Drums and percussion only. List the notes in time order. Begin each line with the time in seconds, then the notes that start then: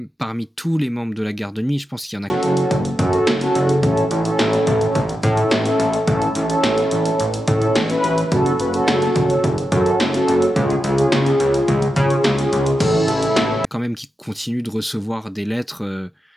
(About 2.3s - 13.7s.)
2.43 closed hi-hat
2.57 closed hi-hat
2.71 kick, closed hi-hat
2.85 closed hi-hat
2.99 kick, closed hi-hat
3.13 closed hi-hat
3.27 snare, closed hi-hat
3.41 closed hi-hat
3.55 closed hi-hat
3.69 closed hi-hat
3.83 kick, closed hi-hat
3.97 closed hi-hat
4.11 closed hi-hat
4.25 closed hi-hat
4.39 snare, closed hi-hat
4.53 closed hi-hat
4.67 kick, closed hi-hat
4.81 closed hi-hat
4.95 kick, closed hi-hat
5.09 closed hi-hat
5.23 kick, closed hi-hat
5.37 closed hi-hat
5.51 snare, closed hi-hat
5.65 closed hi-hat
5.80 closed hi-hat
5.93 closed hi-hat
6.07 kick, closed hi-hat
6.22 closed hi-hat
6.35 closed hi-hat
6.50 closed hi-hat
6.64 snare, closed hi-hat
6.78 closed hi-hat
6.91 closed hi-hat
7.05 closed hi-hat
7.20 closed hi-hat
7.34 closed hi-hat
7.48 kick, closed hi-hat
7.62 closed hi-hat
7.75 snare, closed hi-hat
7.90 closed hi-hat
8.04 closed hi-hat
8.18 closed hi-hat
8.32 kick, closed hi-hat
8.46 closed hi-hat
8.60 closed hi-hat
8.74 closed hi-hat
8.88 snare, closed hi-hat
9.02 closed hi-hat
9.16 kick, closed hi-hat
9.30 closed hi-hat
9.44 kick, closed hi-hat
9.58 closed hi-hat
9.72 kick, closed hi-hat
9.86 closed hi-hat
10.00 snare, closed hi-hat
10.14 closed hi-hat
10.28 closed hi-hat
10.42 closed hi-hat
10.56 kick, closed hi-hat
10.70 closed hi-hat
10.84 closed hi-hat
10.98 closed hi-hat
11.12 snare, closed hi-hat
11.26 closed hi-hat
11.40 closed hi-hat
11.54 closed hi-hat
11.68 kick, closed hi-hat
11.82 closed hi-hat
11.96 kick, closed hi-hat
12.10 closed hi-hat
12.24 snare, closed hi-hat
12.39 closed hi-hat
12.53 closed hi-hat
12.66 closed hi-hat
12.80 kick, closed hi-hat, crash
13.08 closed hi-hat
13.23 closed hi-hat
13.36 snare, closed hi-hat